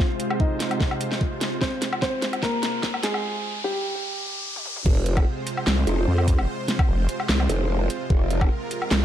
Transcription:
Already playing: C3 G#3 F4 C5 F5, riser
0.20 closed hi-hat
0.30 low woodblock
0.40 D#4 D#5, kick
0.60 snare, closed hi-hat
0.71 closed hi-hat, low woodblock
0.80 kick, snare
0.91 low woodblock
1.01 closed hi-hat
1.11 snare
1.21 kick
1.41 snare, closed hi-hat
1.61 C4 C5, kick, snare
1.82 snare, closed hi-hat
1.93 low woodblock
2.02 C4 C5, kick, snare
2.22 snare, closed hi-hat
2.33 closed hi-hat, low woodblock
2.43 A#3 A#4, kick, snare
2.63 snare, closed hi-hat
2.83 kick, snare
2.94 low woodblock
3.03 G#3 G#4, snare, closed hi-hat
3.14 low woodblock
3.64 G3 G4
4.56 high tom
4.66 mid tom
4.76 mid tom
4.86 F1 C3 G#3 F4 C5, kick, crash
5.06 closed hi-hat
5.17 kick, low woodblock
5.47 closed hi-hat
5.57 low woodblock
5.67 C2, snare, clap
5.87 F1, closed hi-hat
6.07 F2
6.18 low woodblock
6.28 kick, closed hi-hat
6.39 low woodblock
6.68 snare, closed hi-hat
6.79 kick, low woodblock
6.88 F1
7.09 closed hi-hat
7.20 low woodblock
7.29 C2, snare, clap
7.40 low woodblock
7.49 F1, closed hi-hat
7.90 closed hi-hat
8.10 F1 A#4, kick
8.30 closed hi-hat
8.41 kick, low woodblock
8.71 closed hi-hat
8.82 low woodblock
8.91 C2, snare, clap

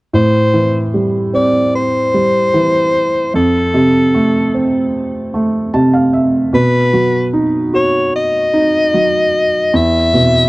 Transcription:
0.13 A2 C5
0.54 E3
0.94 G3
1.33 C4 D5
1.75 C5
2.14 G3
2.54 E3
3.34 F2 A4
3.74 C3
4.14 A3
4.54 C4
5.34 A3
5.74 C3 A5
5.93 F5
6.13 E5
6.53 B2 B4
6.93 F#3
7.33 D#4
7.73 F#4 C#5
8.16 D#5
8.53 D#4
8.94 F#3
9.73 E2 E5
10.13 B2

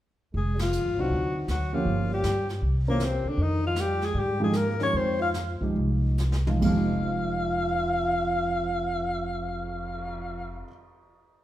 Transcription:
0.34 F1 G#3 G#4, brush sweep
0.58 F3 F4, snare, ride
0.72 hi-hat pedal
0.84 G#1
0.96 C2 F#3 C4 D4 D#4 F#4
1.00 F#4
1.09 D2, brush sweep
1.48 D2 F#3 F#4, snare, hi-hat pedal
1.73 F3 A#3 C#4 F4 G4
1.85 G1, brush sweep
2.09 G3
2.14 G4
2.23 G2, snare, hi-hat pedal
2.49 snare
2.61 C2, brush sweep
2.87 A#2 E3 A#3 C4 C#4 A#4
3.00 C3, snare, hi-hat pedal
3.05 C4
3.25 D3, muted upright bass stroke
3.29 D4
3.37 F2 D#3, brush sweep
3.42 D#4
3.64 F3 F4
3.76 G3, snare, hi-hat pedal
3.81 G4
4.01 G#3 G#4, snare
4.14 G#2 G3, brush sweep
4.19 G4
4.40 F3 G#3 D#4 G4
4.44 G#4
4.52 A#3 A#4, snare, hi-hat pedal
4.79 F3 G#3 C#4 D#4 G4 C#5, snare
4.93 F2 C4 C5, brush sweep
5.20 F4 F5
5.34 snare, hi-hat pedal
5.61 F#2 F3 G#3 D#4 G4, kick
5.75 C2, brush sweep
6.18 snare, hi-hat pedal
6.32 snare
6.47 F3 G#3 D#4 F4, mid tom
6.60 F1 F2 F3 G#3 D#4, kick, crash
6.65 G4 F5
6.92 cymbal swell

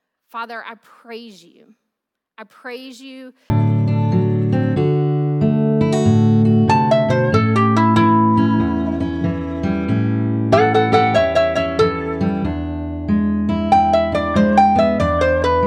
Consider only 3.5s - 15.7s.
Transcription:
Already playing: A2 D3 F#3 C4 D4 A4
3.87 D4
4.12 F#3
4.52 C4
4.76 D3 F#4
5.41 A3
5.81 E4
5.92 F#4
6.05 A2
6.45 F#4
6.68 C3 A5
6.91 E5
7.08 B2 C5
7.32 A2 C#4 A4
7.56 G4
7.76 E4
7.96 E3 E4
8.37 C#4
8.60 E2
9.00 C#4
9.24 E3
9.63 G3
9.88 A2 C#4
10.52 E3 A4 F#5
10.74 A4 F#5
10.92 G4 A4 F#5
11.14 E2 C#5 E5
11.35 C#5 E5
11.55 C#4 C#5 E5
11.79 E3 A4
12.21 G3
12.45 E2 D4
13.08 G#3
13.49 E4
13.72 E2 G5
13.93 E5
14.12 D4 D5
14.35 G#3 C5
14.57 G5
14.76 B3 E5
14.99 E2 D4 D5
15.21 C5
15.44 B4
15.63 G#3

